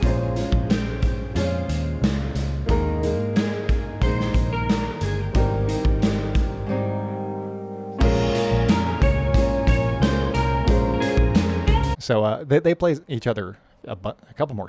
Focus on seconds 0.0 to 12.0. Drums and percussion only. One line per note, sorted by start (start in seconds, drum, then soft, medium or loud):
0.03 kick loud
0.03 closed hi-hat medium
0.36 closed hi-hat medium
0.52 kick medium
0.70 snare loud
0.70 closed hi-hat medium
1.02 kick medium
1.02 closed hi-hat medium
1.36 closed hi-hat medium
1.69 closed hi-hat medium
2.04 snare loud
2.04 closed hi-hat medium
2.35 closed hi-hat medium
2.69 kick loud
2.69 closed hi-hat medium
3.03 closed hi-hat medium
3.36 snare loud
3.36 closed hi-hat medium
3.69 kick medium
3.69 closed hi-hat medium
4.02 kick medium
4.02 closed hi-hat medium
4.20 snare soft
4.34 kick medium
4.34 closed hi-hat medium
4.69 snare loud
4.69 closed hi-hat medium
5.01 closed hi-hat medium
5.35 kick loud
5.35 closed hi-hat medium
5.69 closed hi-hat medium
5.85 kick medium
6.02 snare loud
6.02 closed hi-hat medium
6.35 kick medium
6.35 closed hi-hat medium
8.01 kick loud
8.01 crash loud
8.35 closed hi-hat medium
8.69 snare loud
8.69 closed hi-hat medium
9.02 kick loud
9.02 closed hi-hat medium
9.34 kick medium
9.34 closed hi-hat medium
9.67 kick medium
9.67 closed hi-hat medium
10.03 snare loud
10.03 closed hi-hat medium
10.35 closed hi-hat medium
10.68 kick loud
10.68 closed hi-hat medium
11.02 closed hi-hat medium
11.17 kick loud
11.35 snare loud
11.35 closed hi-hat medium
11.68 kick loud
11.68 closed hi-hat medium
11.83 closed hi-hat medium